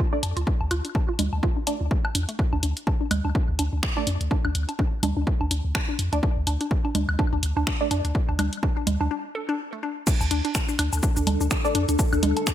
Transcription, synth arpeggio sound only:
0.13 D4
0.37 F4
0.47 D4
0.71 F4
0.85 D4
1.09 F4
1.19 D4
1.43 F4
1.57 D4
1.81 D4
1.91 A3
2.15 D4
2.29 A3
2.53 D4
2.63 D4
2.87 D4
3.01 D4
3.25 D4
3.35 D4
3.59 D4
3.73 D4
3.97 D4
4.07 D4
4.31 D4
4.45 D4
4.69 D4
4.79 D4
5.03 D4
5.17 D4
5.41 D4
5.51 D4
5.75 D4
5.89 D4
6.13 D4
6.23 D4
6.47 D4
6.61 D4
6.85 D4
6.95 D4
7.19 D4
7.33 D4
7.57 D4
7.67 D4
7.91 D4
8.05 D4
8.29 D4
8.39 D4
8.63 D4
8.77 D4
9.01 D4
9.11 D4
9.35 A4
9.49 D4
9.73 A3
9.83 D4
10.07 D4
10.31 D4
10.45 D4
10.69 D4
10.79 D4
11.03 D4
11.17 D4
11.41 D4
11.51 D4
11.75 D4
11.89 D4
12.13 D4
12.23 D4
12.47 D4

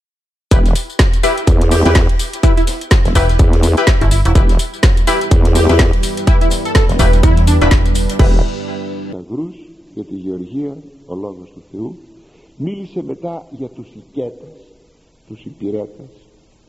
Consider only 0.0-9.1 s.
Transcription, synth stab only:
0.51 E4 G4 B4
1.23 E4 G4 B4
1.85 E4 G4 B4
2.43 E4 G4 B4
3.15 E4 G4 B4
3.77 E4 G4 B4
4.35 E4 G4 B4
5.07 E4 G4 B4
5.69 E4 G4 B4
6.27 E4 G4 B4
6.99 E4 G4 B4
7.61 E4 G4 B4
8.20 E4 G4 B4

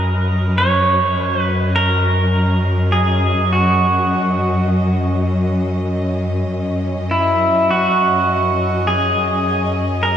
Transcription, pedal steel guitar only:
Already playing: A#4
0.58 C#5
1.42 B4
1.76 A#4
2.92 G#4
3.53 F#4
7.11 E4
7.71 F#4
8.87 G#4
10.03 A#4

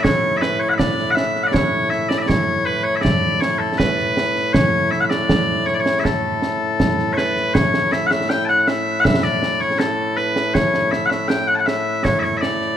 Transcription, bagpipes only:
Already playing: A2 A3 E4
0.03 C#5
0.37 E5
0.41 B4
0.59 C#5
0.69 F#5
0.73 E5
0.78 D5
1.11 F#5
1.15 E5
1.43 D5 F#5
1.53 C#5
1.90 E5
2.09 D5
2.18 D5 E5
2.28 C#5
2.65 B4
2.83 C#5
2.96 E5
3.01 D5
3.40 C#5
3.59 A4
3.78 B4
4.53 C#5
4.91 E5
5.00 F#5
5.04 E5
5.10 D5
5.66 C#5
5.74 D5
5.80 C#5
5.99 E5
6.04 A4
7.13 C#5
7.17 B4
7.54 C#5
7.92 E5
8.06 F#5
8.11 E5
8.29 G5
8.45 F#5 A5
8.60 F#5
8.67 E5
9.00 F#5
9.04 E5
9.23 D5
9.60 C#5
9.79 A4
10.17 B4
10.54 C#5
10.91 E5
11.06 E5 F#5
11.28 G5
11.47 F#5
11.55 A5
11.59 F#5
11.66 E5
12.04 C#5
12.19 C#5 E5
12.37 E5
12.41 D5

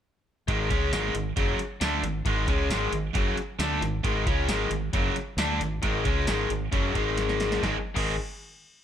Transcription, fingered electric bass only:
0.48 G#1
0.70 C#2
0.92 G#1
1.14 G#1
1.37 F#1
1.81 D2
2.03 G#1
2.25 G#1
2.48 C#2
2.69 G#1
2.92 G#1
3.15 F#1
3.36 muted fingered electric bass stroke
3.59 D2
3.81 G#1
4.04 G#1
4.26 C#2
4.48 G#1
4.70 G#1
4.93 F#1
5.15 muted fingered electric bass stroke
5.37 D2
5.60 G#1
5.83 G#1
6.05 C#2
6.28 G#1
6.50 G#1
6.72 F#1
6.95 G#1
7.63 G#1
7.96 G#1

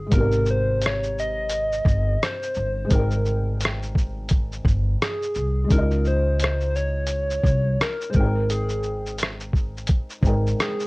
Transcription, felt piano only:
0.07 G#3 B3
0.14 C3 D#4 G4
0.20 A#4
2.85 G#3 C4
2.92 D#4 G5
2.99 A#4
5.64 G#3 C#4
5.71 D#4 E4
5.78 F4 D#5
8.10 G#3 C4
8.16 D#4 G5
8.23 A#4
10.22 G#3 C4 D#4
10.27 A#4 G5

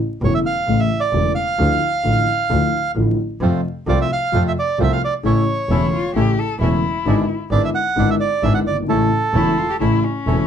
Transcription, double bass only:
0.22 E1
0.67 A1
1.13 E1
1.59 D2
2.04 A1
2.50 D2
2.95 A1
3.41 F2
3.87 C2
4.33 F2
4.79 C2
5.24 A1
5.69 E1
6.15 A1
6.60 E1
7.06 G#1
7.51 G#1
7.97 G#1
8.43 G#1
8.66 G1
8.89 A1
9.34 E1
9.81 A1
10.27 E1

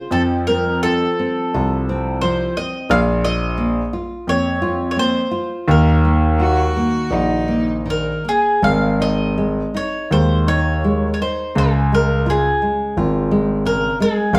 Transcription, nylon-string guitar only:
0.11 F3
0.48 C4
0.84 F4
1.19 C4
1.54 F4
1.89 C4
2.23 F3
2.57 C4
2.89 A#3
3.24 F4
3.58 A#3
3.93 F4
4.28 A#3
4.62 F4
4.96 A#3
5.31 F4
5.68 D#3
6.05 A#3
6.40 F#4
6.77 A#3
7.12 F#4
7.48 A#3
7.86 D#3
8.25 A#3
8.63 G#3
9.00 D#4
9.38 G#3
9.74 D#4
10.11 G#3
10.47 D#4
10.84 G#3
11.21 D#4
11.55 C#3
11.92 G#3
12.26 F4
12.62 G#3
12.97 F4
13.31 G#3
13.65 C#3
14.00 G#3
14.33 G#3

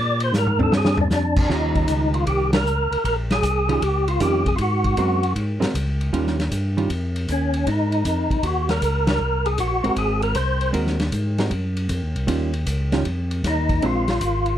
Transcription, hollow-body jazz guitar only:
0.59 C4 D4
1.50 D#3 G3 C#4 F4
3.69 D#3 G3 C#4 F4
4.21 D#3 G3 C#4 F4
4.98 G#3 C4 F#4 A#4
5.60 G#3 C4 F#4 A#4
6.13 D#3 G3 C#4 F4
6.77 D#3 G3 C#4 F4
9.84 G#3 C4 F#4 A#4
10.73 G#3 C4 F#4 A#4
11.38 G#3 C4 F#4 A#4
12.27 D#3 G3 C#4 F4
12.93 D#3 G3 C#4 F4
13.83 G#3 C4 D4

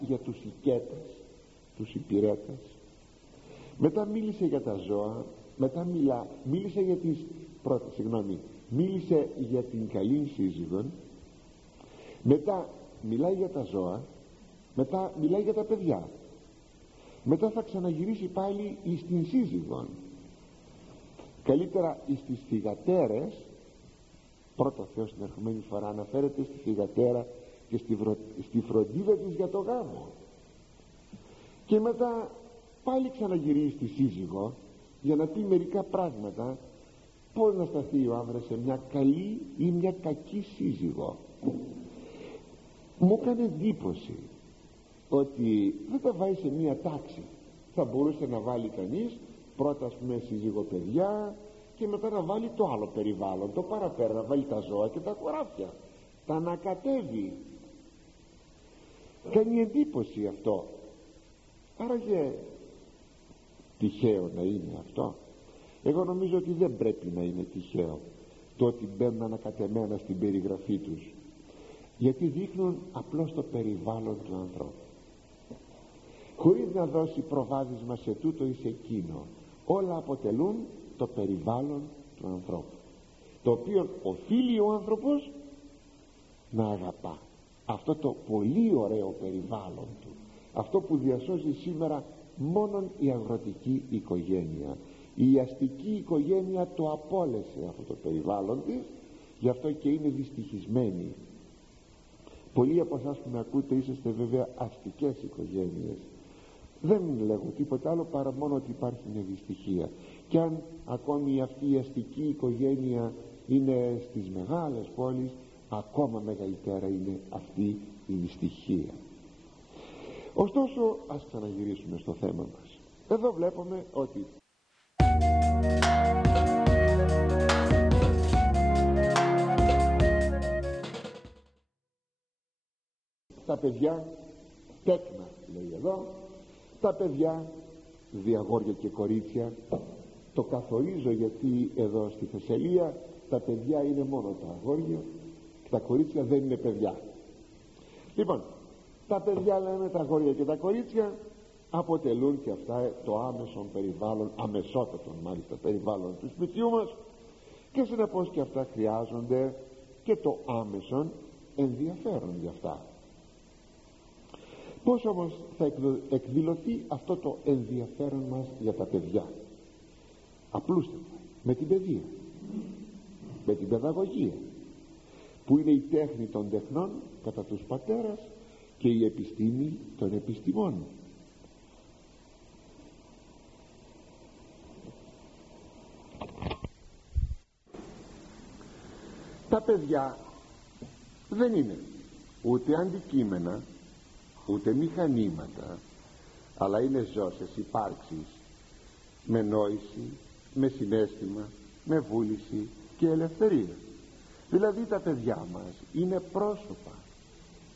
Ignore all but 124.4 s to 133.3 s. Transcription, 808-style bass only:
125.00 D#2
126.25 D#2
126.67 D#2
127.71 D#2
127.92 D#2
128.02 D#2
128.33 C#2
129.58 C#2
130.00 C#2
130.41 B1
130.57 C#2
131.25 C#2

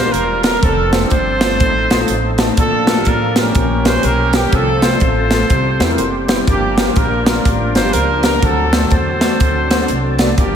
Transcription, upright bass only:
Already playing: A#1
0.14 E1
0.63 F1
1.11 G1
1.60 A1
1.91 A#1
2.09 A1
2.57 A#1
3.06 A1
3.55 A#1
4.04 B1
4.53 C2
5.02 A1
5.50 C2
5.80 E2
5.98 F#1
6.47 G1
6.97 A#1
7.45 A1
7.75 G1
7.94 C#2
8.42 D2
8.92 E2
9.40 D2
9.90 C2
10.38 G1

